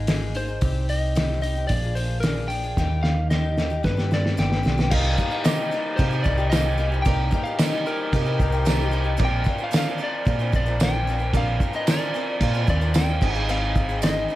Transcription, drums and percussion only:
0.07 snare loud
0.07 open hi-hat medium
0.35 open hi-hat soft
0.61 kick medium
0.61 open hi-hat medium
0.89 open hi-hat soft
1.16 snare loud
1.16 open hi-hat medium
1.30 snare soft
1.43 open hi-hat soft
1.69 kick medium
1.69 open hi-hat medium
1.97 open hi-hat soft
2.23 snare medium
2.23 open hi-hat medium
2.50 open hi-hat soft
2.77 kick loud
2.77 snare soft
3.04 snare medium
3.31 snare medium
3.58 snare medium
3.84 kick loud
3.84 snare medium
3.98 snare medium
4.12 snare medium
4.26 snare medium
4.39 snare medium
4.52 snare medium
4.66 snare medium
4.79 snare medium
4.91 kick loud
4.91 crash loud
4.91 crash medium
5.19 kick medium
5.45 snare loud
5.45 tambourine loud
5.45 crash medium
5.99 kick loud
5.99 crash medium
6.26 kick loud
6.52 snare loud
6.52 tambourine medium
6.52 crash medium
7.06 kick loud
7.06 crash medium
7.32 kick medium
7.58 snare loud
7.58 tambourine loud
7.58 crash medium
8.13 kick loud
8.13 crash medium
8.40 kick medium
8.66 snare loud
8.66 tambourine medium
8.66 crash medium
9.19 kick loud
9.19 crash medium
9.47 kick medium
9.73 snare loud
9.73 tambourine medium
9.73 crash medium
10.27 kick loud
10.27 crash medium
10.53 kick medium
10.80 snare loud
10.80 tambourine medium
10.80 crash medium
11.33 kick loud
11.33 crash medium
11.60 kick medium
11.87 snare loud
11.87 tambourine medium
11.87 crash medium
12.41 kick loud
12.41 crash medium
12.68 kick medium
12.94 snare loud
12.94 tambourine medium
12.94 crash medium
13.22 kick medium
13.22 crash medium
13.49 crash medium
13.76 kick medium
14.02 snare loud
14.02 tambourine medium
14.02 crash medium

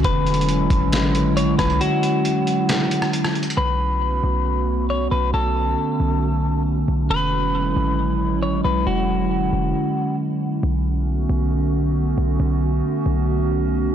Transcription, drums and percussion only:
0.04 kick loud
0.04 closed hi-hat medium
0.27 closed hi-hat medium
0.34 closed hi-hat medium
0.41 closed hi-hat medium
0.49 closed hi-hat medium
0.70 kick medium
0.70 closed hi-hat medium
0.93 snare loud
0.93 closed hi-hat medium
1.15 closed hi-hat medium
1.37 closed hi-hat medium
1.59 kick loud
1.59 cross-stick medium
1.59 closed hi-hat medium
1.70 closed hi-hat soft
1.81 closed hi-hat medium
2.03 closed hi-hat medium
2.25 closed hi-hat medium
2.47 closed hi-hat medium
2.69 snare loud
2.69 closed hi-hat medium
2.91 closed hi-hat medium
3.02 cross-stick medium
3.13 closed hi-hat medium
3.25 cross-stick loud
3.35 closed hi-hat soft
3.43 closed hi-hat medium
3.50 closed hi-hat medium

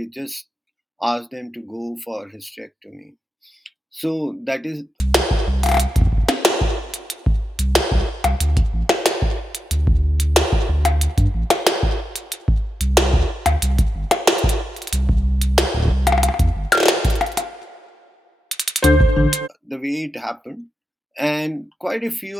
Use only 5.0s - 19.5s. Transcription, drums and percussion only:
5.14 snare loud
5.14 closed hi-hat medium
5.31 kick loud
5.63 closed hi-hat medium
5.63 percussion blips soft
5.66 closed hi-hat soft
5.66 percussion blips soft
5.69 closed hi-hat soft
5.69 percussion blips soft
5.72 closed hi-hat soft
5.72 percussion blips medium
5.74 closed hi-hat soft
5.74 percussion blips medium
5.77 closed hi-hat medium
5.77 percussion blips medium
5.96 kick loud
5.96 closed hi-hat soft
6.01 kick medium
6.07 kick medium
6.12 kick medium
6.18 kick medium
6.23 kick soft
6.29 snare medium
6.29 closed hi-hat soft
6.29 percussion blips medium
6.45 snare loud
6.45 closed hi-hat medium
6.61 kick loud
6.94 closed hi-hat medium
7.10 closed hi-hat medium
7.26 kick loud
7.59 closed hi-hat soft
7.75 snare loud
7.75 closed hi-hat medium
7.92 kick loud
8.24 closed hi-hat soft
8.24 percussion blips medium
8.40 closed hi-hat medium
8.57 kick loud
8.57 closed hi-hat soft
8.89 snare medium
8.89 percussion blips medium
9.06 snare loud
9.06 closed hi-hat medium
9.22 kick loud
9.55 closed hi-hat medium
9.71 closed hi-hat medium
9.87 kick loud
10.20 closed hi-hat soft
10.36 snare loud
10.36 closed hi-hat medium
10.52 kick loud
10.85 closed hi-hat medium
10.85 percussion blips medium
11.01 closed hi-hat medium
11.18 kick medium
11.18 closed hi-hat soft
11.50 snare medium
11.50 closed hi-hat soft
11.50 percussion blips medium
11.67 snare loud
11.67 closed hi-hat medium
11.83 kick loud
12.16 closed hi-hat soft
12.32 closed hi-hat medium
12.48 kick loud
12.81 closed hi-hat soft
12.97 snare loud
12.97 closed hi-hat medium
13.13 kick loud
13.46 closed hi-hat soft
13.46 percussion blips medium
13.62 closed hi-hat medium
13.78 kick loud
13.78 closed hi-hat soft
14.11 snare medium
14.11 closed hi-hat soft
14.11 percussion blips medium
14.27 snare loud
14.27 closed hi-hat soft
14.38 closed hi-hat soft
14.44 kick loud
14.49 closed hi-hat soft
14.76 closed hi-hat soft
14.82 closed hi-hat soft
14.87 closed hi-hat soft
14.93 closed hi-hat medium
15.09 kick loud
15.41 closed hi-hat soft
15.58 snare loud
15.58 closed hi-hat medium
15.74 kick soft
15.77 kick medium
15.80 kick medium
15.82 kick medium
15.85 kick medium
15.88 kick loud
16.07 closed hi-hat soft
16.07 percussion blips medium
16.12 percussion blips medium
16.18 percussion blips medium
16.23 closed hi-hat medium
16.23 percussion blips soft
16.29 percussion blips soft
16.34 percussion blips soft
16.39 kick loud
16.39 closed hi-hat soft
16.72 snare soft
16.72 closed hi-hat medium
16.72 percussion blips medium
16.75 snare soft
16.78 snare soft
16.80 snare soft
16.83 snare soft
16.86 snare soft
16.88 snare loud
16.88 closed hi-hat medium
17.05 kick loud
17.05 closed hi-hat soft
17.10 closed hi-hat soft
17.16 closed hi-hat soft
17.21 closed hi-hat soft
17.21 percussion blips medium
17.26 closed hi-hat soft
17.32 closed hi-hat soft
17.37 closed hi-hat medium
17.37 percussion blips soft
18.51 closed hi-hat medium
18.60 closed hi-hat medium
18.68 closed hi-hat medium
18.76 closed hi-hat medium
18.84 closed hi-hat medium
19.00 kick loud
19.33 closed hi-hat medium

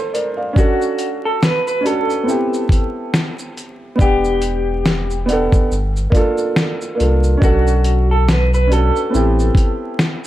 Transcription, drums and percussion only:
0.15 closed hi-hat medium
0.15 shaker soft
0.56 kick loud
0.56 shaker medium
0.82 shaker soft
0.99 closed hi-hat medium
0.99 shaker medium
1.43 snare loud
1.43 shaker medium
1.67 shaker medium
1.86 closed hi-hat medium
1.86 shaker soft
2.10 shaker soft
2.29 shaker medium
2.54 shaker soft
2.69 kick medium
2.69 closed hi-hat medium
2.69 shaker soft
3.14 snare loud
3.14 shaker medium
3.39 shaker medium
3.57 closed hi-hat medium
3.57 shaker soft
3.99 kick loud
3.99 shaker medium
4.24 shaker soft
4.42 closed hi-hat medium
4.42 shaker medium
4.86 snare loud
4.86 shaker medium
5.10 shaker soft
5.29 closed hi-hat medium
5.29 shaker soft
5.52 kick medium
5.52 shaker soft
5.72 shaker medium
5.97 shaker soft
6.12 kick medium
6.12 closed hi-hat medium
6.12 shaker soft
6.38 shaker soft
6.56 snare loud
6.56 shaker medium
6.81 shaker soft
7.00 closed hi-hat medium
7.00 shaker soft
7.23 shaker soft
7.42 kick loud
7.42 shaker medium
7.67 shaker medium
7.84 closed hi-hat medium
7.84 shaker medium
8.29 snare loud
8.29 shaker medium
8.54 shaker soft
8.72 closed hi-hat medium
8.72 shaker soft
8.96 shaker soft
9.14 shaker medium
9.39 shaker soft
9.55 kick medium
9.55 closed hi-hat medium
9.55 shaker soft
9.99 snare loud
9.99 shaker medium

